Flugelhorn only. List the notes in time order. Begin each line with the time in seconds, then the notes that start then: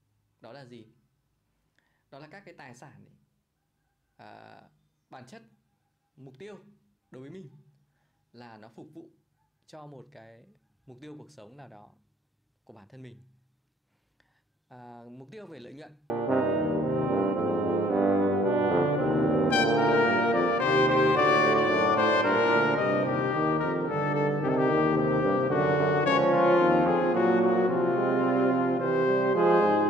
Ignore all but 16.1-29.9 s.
Already playing: D4
16.30 D#4
16.84 C4
17.35 C4
17.89 B3
18.44 D4
18.98 C4
19.52 A#3
20.61 G4
21.15 F#4
21.70 D4
22.24 D4
26.04 C#4
26.58 C4
27.13 A#3
27.68 C4
28.80 G4
29.35 G#4